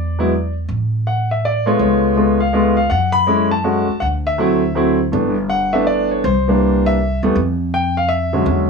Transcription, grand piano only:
0.00 0.53 D5 medium
0.19 0.31 F#3 medium
0.19 0.31 G#3 medium
0.19 0.31 B3 medium
0.19 0.31 E4 medium
1.07 1.29 F#5 medium
1.31 1.44 E5 medium
1.45 1.69 D5 medium
1.66 2.14 G#3 medium
1.66 2.14 A3 medium
1.66 2.14 B3 medium
1.66 2.14 F4 medium
1.66 1.79 C#5 medium
1.81 2.43 C#5 medium
2.16 2.38 G#3 medium
2.16 2.38 A3 medium
2.16 2.38 B3 medium
2.16 2.39 F4 medium
2.40 2.75 F5 medium
2.53 2.75 G#3 medium
2.53 2.75 A3 medium
2.53 2.75 B3 medium
2.53 2.76 F4 medium
2.77 2.91 F5 medium
2.90 3.15 F#5 loud
3.12 3.52 B5 loud
3.27 3.49 G#3 medium
3.27 3.49 A3 medium
3.27 3.49 C#4 medium
3.27 3.49 E4 medium
3.51 4.03 A5 medium
3.64 3.86 G#3 medium
3.64 3.86 A3 medium
3.64 3.86 C#4 medium
3.64 3.86 F#4 medium
4.00 4.06 F#5 loud
4.27 4.96 E5 loud
4.38 4.60 F#3 medium
4.38 4.60 A3 medium
4.38 4.61 C4 medium
4.38 4.61 E4 medium
4.75 4.97 F#3 medium
4.75 4.97 A3 medium
4.75 4.97 C4 medium
4.75 4.98 E4 medium
5.12 5.34 E3 medium
5.12 5.34 A3 medium
5.12 5.34 B3 medium
5.12 5.34 D4 medium
5.50 5.74 F#5 loud
5.73 6.21 E3 medium
5.73 6.21 A3 medium
5.73 6.22 B3 medium
5.73 6.22 D4 medium
5.73 5.87 E5 medium
5.87 6.09 D5 loud
6.11 6.25 C#5 medium
6.25 6.87 C5 loud
6.48 6.96 E3 medium
6.48 6.96 G3 medium
6.48 6.96 A#3 medium
6.48 6.96 D4 medium
6.86 7.20 E5 loud
7.23 7.34 E3 medium
7.23 7.35 G3 medium
7.23 7.35 A3 medium
7.23 7.35 B3 medium
7.74 7.98 G5 loud
7.97 8.09 F5 loud
8.09 8.69 E5 medium
8.33 8.44 D3 medium
8.33 8.45 F#3 medium
8.33 8.45 G#3 medium
8.33 8.45 C#4 medium
8.46 8.68 D3 medium
8.46 8.68 F#3 medium
8.46 8.68 G#3 medium
8.46 8.68 C#4 medium

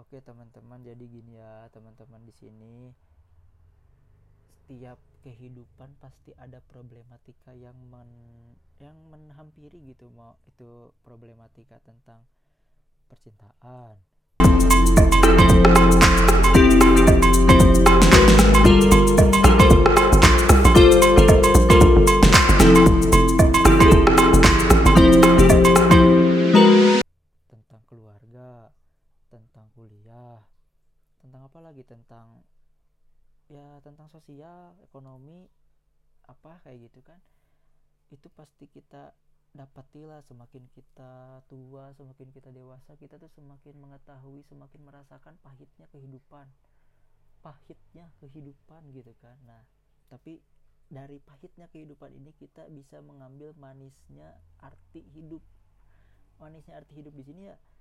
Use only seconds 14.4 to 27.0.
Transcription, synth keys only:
14.40 15.02 F3 medium
14.40 15.03 C4 medium
14.40 15.03 E4 medium
14.40 15.04 A4 loud
15.22 15.35 F3 medium
15.22 15.35 C4 medium
15.22 15.36 E4 medium
15.22 15.36 A4 medium
15.37 16.21 F3 medium
15.37 16.22 C4 medium
15.37 16.22 E4 medium
15.37 16.23 C5 medium
16.53 16.87 F3 loud
16.53 16.87 C4 loud
16.53 16.87 E4 loud
16.53 16.88 G4 loud
16.95 17.36 F3 medium
16.95 17.36 C4 medium
16.95 17.37 E4 medium
16.95 17.37 G4 medium
17.47 18.12 F3 medium
17.47 18.12 C4 medium
17.47 18.13 E4 medium
17.47 18.13 C5 medium
18.11 18.56 G#3 medium
18.11 18.56 F#4 medium
18.11 18.57 A#4 medium
18.11 18.57 B4 loud
18.64 19.29 G3 loud
18.64 19.30 F4 loud
18.64 19.30 A4 medium
18.64 19.31 A#4 loud
19.43 19.56 G3 medium
19.43 19.56 F4 medium
19.43 19.57 A4 medium
19.43 19.57 A#4 medium
19.58 20.42 G3 medium
19.58 20.43 F4 medium
19.58 20.43 A4 medium
19.58 20.43 C5 medium
20.74 21.08 G3 loud
20.74 21.08 F4 loud
20.74 21.08 A4 loud
20.74 21.09 C5 loud
21.16 21.57 G3 medium
21.16 21.58 F4 medium
21.16 21.58 A4 medium
21.16 21.58 A#4 medium
21.69 22.53 G3 medium
21.69 22.53 F4 medium
21.69 22.54 A4 medium
21.69 22.54 A#4 medium
22.59 23.44 F3 medium
22.59 23.45 C4 medium
22.59 23.45 E4 medium
22.59 23.46 A4 loud
23.64 23.77 F3 medium
23.64 23.77 C4 medium
23.64 23.78 E4 medium
23.64 23.78 G4 medium
23.79 24.63 F3 medium
23.79 24.64 C4 medium
23.79 24.64 E4 medium
23.79 23.86 G#4 medium
23.88 24.68 A4 medium
24.95 25.28 F3 loud
24.95 25.29 C4 loud
24.95 25.29 E4 loud
24.95 25.30 C5 loud
25.37 25.78 F3 medium
25.37 25.78 C4 medium
25.37 25.79 E4 medium
25.37 25.79 G4 medium
25.90 26.54 F3 medium
25.90 26.54 C4 medium
25.90 26.55 E4 medium
25.90 26.55 C5 medium
26.53 26.98 G#3 medium
26.53 26.98 F#4 medium
26.53 26.99 A#4 medium
26.53 26.99 B4 loud
26.53 27.02 A#5 medium

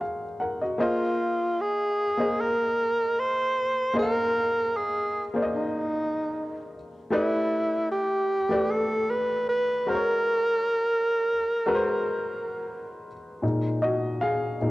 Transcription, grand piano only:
0.00 0.81 G#3 medium
0.00 0.62 F#4 medium
0.00 0.38 G#4 soft
0.00 0.41 A#4 medium
0.00 0.79 C5 medium
0.00 0.81 C#5 medium
0.00 0.38 F5 medium
0.40 0.61 A#4 medium
0.40 0.60 F#5 medium
0.61 0.99 F#4 soft
0.61 0.79 D#5 medium
0.78 2.03 A#3 medium
0.78 2.03 G#4 medium
0.78 2.04 C5 medium
0.78 2.04 D#5 medium
2.17 3.59 A#3 medium
2.17 3.59 G#4 medium
2.17 3.59 C5 medium
2.17 3.60 D#5 medium
3.94 5.19 A#3 medium
3.94 5.19 G#4 medium
3.94 5.19 C5 medium
3.94 4.03 D#5 medium
4.02 5.23 F5 medium
5.34 6.75 A#3 medium
5.34 6.75 G#4 medium
5.34 6.75 C5 medium
5.34 5.42 D5 medium
5.42 6.79 D#5 medium
7.10 8.35 A3 medium
7.10 8.36 G4 medium
7.10 8.36 B4 medium
7.10 8.36 D5 medium
8.49 9.87 A3 medium
8.49 9.87 G4 medium
8.49 9.88 B4 medium
8.49 9.88 D5 medium
9.86 11.30 G#3 medium
9.86 11.30 F#4 medium
9.86 11.30 A#4 medium
9.86 9.95 C5 medium
9.95 11.34 C#5 medium
11.66 13.07 G#3 medium
11.66 13.07 F#4 medium
11.66 13.07 A#4 medium
11.66 11.73 B4 medium
11.75 13.11 C5 loud
13.42 14.57 A#2 soft
13.42 14.57 G#3 soft
13.42 14.57 D#4 medium
13.82 14.20 F#4 medium
13.82 14.23 D#5 medium
14.21 14.70 G#4 medium
14.21 14.70 F5 medium
14.61 14.70 A#2 soft
14.61 14.70 G#3 soft
14.61 14.70 D#4 medium

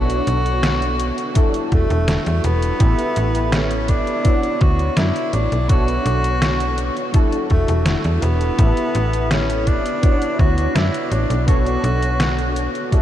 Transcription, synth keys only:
0.00 1.28 B3 medium
0.00 1.28 D4 medium
0.00 1.29 F#4 medium
0.00 1.29 A4 medium
0.00 1.29 C#5 medium
1.34 2.72 G3 medium
1.34 2.73 D4 medium
1.34 2.73 E4 medium
1.34 2.74 F#4 medium
1.34 2.74 A4 medium
2.79 4.17 B3 medium
2.79 4.17 E4 medium
2.79 4.18 G4 medium
2.79 4.18 A4 medium
2.79 4.19 E5 medium
4.23 5.62 B3 medium
4.23 5.62 D4 medium
4.23 5.62 E4 medium
4.23 5.63 F#4 medium
4.23 5.63 C#5 medium
5.67 7.06 B3 medium
5.67 7.06 D4 medium
5.67 7.07 F#4 medium
5.67 7.07 A4 medium
5.67 7.08 C#5 medium
7.12 8.51 G3 medium
7.12 8.51 D4 medium
7.12 8.51 E4 medium
7.12 8.52 F#4 medium
7.12 8.52 A4 medium
8.57 9.95 B3 medium
8.57 9.96 E4 medium
8.57 9.96 G4 medium
8.57 9.96 A4 medium
8.57 9.97 E5 medium
10.02 11.40 B3 medium
10.02 11.40 D4 medium
10.02 11.41 E4 medium
10.02 11.41 F#4 medium
10.02 11.42 C#5 medium
11.46 12.85 B3 medium
11.46 12.85 D4 medium
11.46 12.85 F#4 medium
11.46 12.86 A4 medium
11.46 12.86 C#5 medium
12.91 13.01 G3 medium
12.91 13.01 D4 medium
12.91 13.01 E4 medium
12.91 13.01 F#4 medium
12.91 13.01 A4 medium

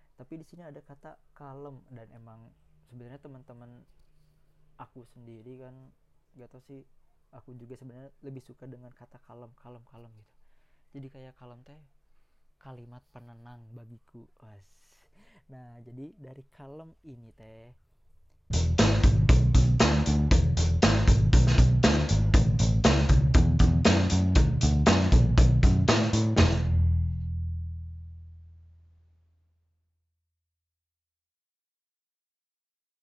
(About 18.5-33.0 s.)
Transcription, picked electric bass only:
18.54 18.73 E1 medium
18.79 18.98 G#1 medium
19.04 19.23 G#1 medium
19.30 19.49 B1 loud
19.55 19.74 B1 medium
19.82 20.01 D2 medium
20.07 20.26 D2 medium
20.31 20.50 E1 medium
20.57 20.76 E1 medium
20.84 21.02 G#1 medium
21.08 21.27 G#1 medium
21.34 21.52 B1 medium
21.59 21.77 B1 medium
21.85 22.03 D2 medium
22.11 22.29 G#1 medium
22.34 22.53 A1 medium
22.60 22.79 A1 medium
22.86 23.04 C#2 medium
23.09 23.29 C#2 medium
23.35 23.54 E2 medium
23.60 23.79 E2 medium
23.87 24.06 F#2 medium
24.12 24.36 F#2 medium
24.36 24.55 D2 medium
24.63 24.82 D2 medium
24.88 25.07 F#2 medium
25.12 25.31 A#1 medium
25.38 25.57 B1 medium
25.64 25.83 F#2 medium
25.88 26.08 A2 medium
26.13 26.33 A2 medium
26.41 31.28 E1 medium

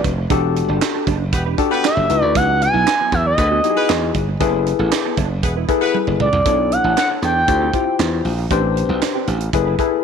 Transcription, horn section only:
1.32 1.44 B3 medium
1.32 1.44 G4 medium
1.32 1.44 B4 loud
1.71 1.87 B3 loud
1.71 1.87 G4 loud
1.71 1.88 B4 loud
3.37 3.49 B3 medium
3.37 3.48 F#4 medium
3.37 3.49 G#4 medium
3.37 3.49 B4 medium
3.76 3.93 B3 loud
3.76 3.92 F#4 loud
3.76 3.92 G#4 loud
3.76 3.93 B4 loud
5.43 5.54 B3 medium
5.43 5.54 E4 medium
5.43 5.54 G#4 medium
5.43 5.54 B4 medium
5.82 5.98 B3 loud
5.82 5.98 E4 loud
5.82 5.98 G#4 loud
5.82 5.98 B4 loud

